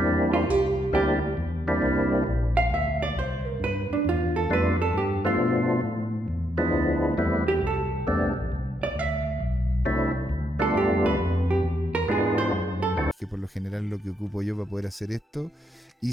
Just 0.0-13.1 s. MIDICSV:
0, 0, Header, 1, 4, 480
1, 0, Start_track
1, 0, Tempo, 446097
1, 36, Time_signature, 4, 2, 24, 8
1, 14109, End_track
2, 0, Start_track
2, 0, Title_t, "Hollow-body jazz guitar"
2, 0, Program_c, 0, 26
2, 360, Note_on_c, 0, 65, 86
2, 540, Note_off_c, 0, 65, 0
2, 540, Note_on_c, 0, 67, 82
2, 1008, Note_off_c, 0, 67, 0
2, 1020, Note_on_c, 0, 67, 84
2, 1203, Note_off_c, 0, 67, 0
2, 2765, Note_on_c, 0, 77, 98
2, 2916, Note_off_c, 0, 77, 0
2, 2947, Note_on_c, 0, 76, 88
2, 3240, Note_off_c, 0, 76, 0
2, 3254, Note_on_c, 0, 74, 102
2, 3401, Note_off_c, 0, 74, 0
2, 3428, Note_on_c, 0, 72, 83
2, 3732, Note_off_c, 0, 72, 0
2, 3732, Note_on_c, 0, 70, 98
2, 3880, Note_off_c, 0, 70, 0
2, 3915, Note_on_c, 0, 71, 100
2, 4204, Note_off_c, 0, 71, 0
2, 4226, Note_on_c, 0, 62, 68
2, 4367, Note_off_c, 0, 62, 0
2, 4400, Note_on_c, 0, 65, 89
2, 4686, Note_off_c, 0, 65, 0
2, 4693, Note_on_c, 0, 69, 83
2, 4841, Note_off_c, 0, 69, 0
2, 4876, Note_on_c, 0, 71, 97
2, 5164, Note_off_c, 0, 71, 0
2, 5182, Note_on_c, 0, 69, 90
2, 5325, Note_off_c, 0, 69, 0
2, 5354, Note_on_c, 0, 67, 78
2, 5643, Note_off_c, 0, 67, 0
2, 5663, Note_on_c, 0, 65, 89
2, 6248, Note_off_c, 0, 65, 0
2, 8051, Note_on_c, 0, 67, 90
2, 8201, Note_off_c, 0, 67, 0
2, 8250, Note_on_c, 0, 69, 80
2, 8672, Note_off_c, 0, 69, 0
2, 9504, Note_on_c, 0, 74, 85
2, 9675, Note_off_c, 0, 74, 0
2, 9675, Note_on_c, 0, 76, 91
2, 10137, Note_off_c, 0, 76, 0
2, 11425, Note_on_c, 0, 69, 89
2, 11569, Note_off_c, 0, 69, 0
2, 11591, Note_on_c, 0, 67, 90
2, 11884, Note_off_c, 0, 67, 0
2, 11898, Note_on_c, 0, 71, 104
2, 12335, Note_off_c, 0, 71, 0
2, 12379, Note_on_c, 0, 67, 58
2, 12526, Note_off_c, 0, 67, 0
2, 12856, Note_on_c, 0, 70, 110
2, 13004, Note_off_c, 0, 70, 0
2, 13034, Note_on_c, 0, 68, 82
2, 13318, Note_off_c, 0, 68, 0
2, 13322, Note_on_c, 0, 72, 110
2, 13766, Note_off_c, 0, 72, 0
2, 13799, Note_on_c, 0, 69, 98
2, 13896, Note_off_c, 0, 69, 0
2, 14109, End_track
3, 0, Start_track
3, 0, Title_t, "Tonewheel organ"
3, 0, Program_c, 1, 16
3, 0, Note_on_c, 1, 55, 88
3, 0, Note_on_c, 1, 58, 73
3, 0, Note_on_c, 1, 60, 75
3, 0, Note_on_c, 1, 62, 77
3, 0, Note_on_c, 1, 64, 93
3, 478, Note_off_c, 1, 55, 0
3, 481, Note_off_c, 1, 58, 0
3, 481, Note_off_c, 1, 60, 0
3, 484, Note_off_c, 1, 62, 0
3, 484, Note_off_c, 1, 64, 0
3, 1000, Note_on_c, 1, 58, 52
3, 1001, Note_on_c, 1, 55, 59
3, 1004, Note_on_c, 1, 62, 55
3, 1005, Note_on_c, 1, 60, 51
3, 1009, Note_on_c, 1, 64, 69
3, 1283, Note_off_c, 1, 58, 0
3, 1284, Note_off_c, 1, 55, 0
3, 1285, Note_off_c, 1, 62, 0
3, 1286, Note_off_c, 1, 60, 0
3, 1287, Note_off_c, 1, 64, 0
3, 1802, Note_on_c, 1, 55, 81
3, 1805, Note_on_c, 1, 58, 72
3, 1806, Note_on_c, 1, 60, 69
3, 1807, Note_on_c, 1, 62, 71
3, 1808, Note_on_c, 1, 64, 91
3, 2407, Note_off_c, 1, 55, 0
3, 2408, Note_off_c, 1, 58, 0
3, 2409, Note_off_c, 1, 60, 0
3, 2409, Note_off_c, 1, 62, 0
3, 2410, Note_off_c, 1, 64, 0
3, 4844, Note_on_c, 1, 55, 67
3, 4847, Note_on_c, 1, 57, 59
3, 4850, Note_on_c, 1, 59, 60
3, 4851, Note_on_c, 1, 62, 62
3, 4853, Note_on_c, 1, 65, 74
3, 5126, Note_off_c, 1, 55, 0
3, 5127, Note_off_c, 1, 57, 0
3, 5128, Note_off_c, 1, 59, 0
3, 5129, Note_off_c, 1, 62, 0
3, 5130, Note_off_c, 1, 65, 0
3, 5645, Note_on_c, 1, 57, 65
3, 5648, Note_on_c, 1, 53, 78
3, 5649, Note_on_c, 1, 59, 69
3, 5652, Note_on_c, 1, 65, 79
3, 5655, Note_on_c, 1, 62, 71
3, 6249, Note_off_c, 1, 57, 0
3, 6251, Note_off_c, 1, 53, 0
3, 6251, Note_off_c, 1, 59, 0
3, 6253, Note_off_c, 1, 65, 0
3, 6254, Note_off_c, 1, 62, 0
3, 7074, Note_on_c, 1, 53, 75
3, 7076, Note_on_c, 1, 56, 66
3, 7078, Note_on_c, 1, 64, 83
3, 7079, Note_on_c, 1, 59, 66
3, 7081, Note_on_c, 1, 62, 71
3, 7684, Note_off_c, 1, 53, 0
3, 7685, Note_off_c, 1, 56, 0
3, 7686, Note_off_c, 1, 64, 0
3, 7687, Note_off_c, 1, 59, 0
3, 7688, Note_off_c, 1, 62, 0
3, 7720, Note_on_c, 1, 55, 63
3, 7725, Note_on_c, 1, 57, 60
3, 7729, Note_on_c, 1, 64, 75
3, 7731, Note_on_c, 1, 59, 60
3, 7733, Note_on_c, 1, 60, 66
3, 8004, Note_off_c, 1, 55, 0
3, 8007, Note_off_c, 1, 57, 0
3, 8009, Note_off_c, 1, 64, 0
3, 8010, Note_off_c, 1, 59, 0
3, 8011, Note_off_c, 1, 60, 0
3, 8682, Note_on_c, 1, 57, 62
3, 8685, Note_on_c, 1, 55, 67
3, 8689, Note_on_c, 1, 62, 70
3, 8690, Note_on_c, 1, 59, 60
3, 8692, Note_on_c, 1, 60, 60
3, 8966, Note_off_c, 1, 57, 0
3, 8967, Note_off_c, 1, 55, 0
3, 8969, Note_off_c, 1, 62, 0
3, 8970, Note_off_c, 1, 59, 0
3, 8971, Note_off_c, 1, 60, 0
3, 10602, Note_on_c, 1, 54, 67
3, 10602, Note_on_c, 1, 57, 57
3, 10605, Note_on_c, 1, 60, 59
3, 10605, Note_on_c, 1, 62, 63
3, 10611, Note_on_c, 1, 64, 74
3, 10886, Note_off_c, 1, 54, 0
3, 10886, Note_off_c, 1, 57, 0
3, 10888, Note_off_c, 1, 60, 0
3, 10888, Note_off_c, 1, 62, 0
3, 10891, Note_off_c, 1, 64, 0
3, 11397, Note_on_c, 1, 55, 75
3, 11401, Note_on_c, 1, 57, 67
3, 11401, Note_on_c, 1, 62, 61
3, 11402, Note_on_c, 1, 59, 67
3, 11408, Note_on_c, 1, 65, 82
3, 12007, Note_off_c, 1, 55, 0
3, 12009, Note_off_c, 1, 57, 0
3, 12009, Note_off_c, 1, 59, 0
3, 12009, Note_off_c, 1, 62, 0
3, 12012, Note_off_c, 1, 65, 0
3, 13002, Note_on_c, 1, 52, 68
3, 13002, Note_on_c, 1, 56, 64
3, 13002, Note_on_c, 1, 59, 62
3, 13005, Note_on_c, 1, 62, 61
3, 13011, Note_on_c, 1, 65, 75
3, 13481, Note_off_c, 1, 52, 0
3, 13481, Note_off_c, 1, 56, 0
3, 13481, Note_off_c, 1, 59, 0
3, 13482, Note_off_c, 1, 62, 0
3, 13485, Note_off_c, 1, 65, 0
3, 13956, Note_on_c, 1, 52, 63
3, 13959, Note_on_c, 1, 57, 58
3, 13959, Note_on_c, 1, 60, 58
3, 13962, Note_on_c, 1, 62, 55
3, 13964, Note_on_c, 1, 66, 66
3, 14109, Note_off_c, 1, 52, 0
3, 14109, Note_off_c, 1, 57, 0
3, 14109, Note_off_c, 1, 60, 0
3, 14109, Note_off_c, 1, 62, 0
3, 14109, Note_off_c, 1, 66, 0
3, 14109, End_track
4, 0, Start_track
4, 0, Title_t, "Tonewheel organ"
4, 0, Program_c, 2, 16
4, 28, Note_on_c, 2, 40, 79
4, 497, Note_off_c, 2, 40, 0
4, 515, Note_on_c, 2, 36, 95
4, 980, Note_off_c, 2, 36, 0
4, 991, Note_on_c, 2, 38, 89
4, 1458, Note_off_c, 2, 38, 0
4, 1476, Note_on_c, 2, 40, 89
4, 1941, Note_off_c, 2, 40, 0
4, 1959, Note_on_c, 2, 36, 89
4, 2422, Note_off_c, 2, 36, 0
4, 2441, Note_on_c, 2, 34, 98
4, 2903, Note_off_c, 2, 34, 0
4, 2910, Note_on_c, 2, 38, 88
4, 3378, Note_off_c, 2, 38, 0
4, 3391, Note_on_c, 2, 36, 92
4, 3858, Note_off_c, 2, 36, 0
4, 3870, Note_on_c, 2, 43, 88
4, 4168, Note_off_c, 2, 43, 0
4, 4197, Note_on_c, 2, 43, 43
4, 4277, Note_off_c, 2, 43, 0
4, 4354, Note_on_c, 2, 40, 98
4, 4820, Note_off_c, 2, 40, 0
4, 4833, Note_on_c, 2, 41, 88
4, 5300, Note_off_c, 2, 41, 0
4, 5311, Note_on_c, 2, 43, 91
4, 5779, Note_off_c, 2, 43, 0
4, 5803, Note_on_c, 2, 47, 83
4, 6265, Note_off_c, 2, 47, 0
4, 6277, Note_on_c, 2, 45, 96
4, 6743, Note_off_c, 2, 45, 0
4, 6756, Note_on_c, 2, 40, 86
4, 7222, Note_off_c, 2, 40, 0
4, 7237, Note_on_c, 2, 38, 82
4, 7703, Note_off_c, 2, 38, 0
4, 7721, Note_on_c, 2, 40, 81
4, 8185, Note_off_c, 2, 40, 0
4, 8196, Note_on_c, 2, 36, 96
4, 8662, Note_off_c, 2, 36, 0
4, 8679, Note_on_c, 2, 40, 91
4, 8834, Note_off_c, 2, 40, 0
4, 8839, Note_on_c, 2, 36, 59
4, 8998, Note_off_c, 2, 36, 0
4, 8999, Note_on_c, 2, 33, 68
4, 9147, Note_off_c, 2, 33, 0
4, 9166, Note_on_c, 2, 36, 95
4, 9458, Note_off_c, 2, 36, 0
4, 9480, Note_on_c, 2, 36, 42
4, 9560, Note_off_c, 2, 36, 0
4, 9635, Note_on_c, 2, 38, 84
4, 10102, Note_off_c, 2, 38, 0
4, 10119, Note_on_c, 2, 35, 100
4, 10584, Note_off_c, 2, 35, 0
4, 10598, Note_on_c, 2, 36, 95
4, 11064, Note_off_c, 2, 36, 0
4, 11076, Note_on_c, 2, 38, 89
4, 11543, Note_off_c, 2, 38, 0
4, 11559, Note_on_c, 2, 43, 82
4, 11714, Note_off_c, 2, 43, 0
4, 11721, Note_on_c, 2, 41, 61
4, 11877, Note_on_c, 2, 38, 68
4, 11880, Note_off_c, 2, 41, 0
4, 12027, Note_off_c, 2, 38, 0
4, 12040, Note_on_c, 2, 41, 105
4, 12505, Note_off_c, 2, 41, 0
4, 12518, Note_on_c, 2, 40, 87
4, 12984, Note_off_c, 2, 40, 0
4, 12999, Note_on_c, 2, 44, 90
4, 13465, Note_off_c, 2, 44, 0
4, 13471, Note_on_c, 2, 42, 87
4, 13941, Note_off_c, 2, 42, 0
4, 13957, Note_on_c, 2, 38, 103
4, 14109, Note_off_c, 2, 38, 0
4, 14109, End_track
0, 0, End_of_file